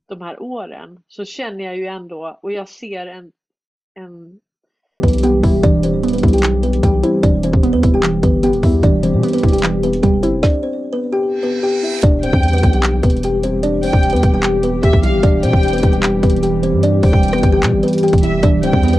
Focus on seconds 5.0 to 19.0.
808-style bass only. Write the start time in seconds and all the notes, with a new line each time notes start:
5.03 B1
5.43 E1
5.63 E1
5.93 D1
6.23 B1
6.83 B1
7.23 E1
7.53 E1
7.73 E2
7.83 E1
8.23 G1
8.53 D1
8.63 E2
8.83 E1
9.13 B2
9.43 E1
10.03 E1
10.23 G1
10.33 E1
12.03 E1
12.23 D1
12.33 E2
12.63 B1
13.03 E1
13.93 E1
14.13 E2
14.23 E1
14.83 E1
14.93 B1
15.13 G1
15.23 E1
15.43 B2
15.53 E1
15.83 E1
16.23 E1
16.73 G2
17.03 D1
17.13 E1
17.43 G1
17.63 B2
17.73 G1
18.13 E1
18.33 F1
18.43 E1
18.63 D1
18.73 E2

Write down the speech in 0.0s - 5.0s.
de här åren, så känner jag ju ändå, och jag ser en, en,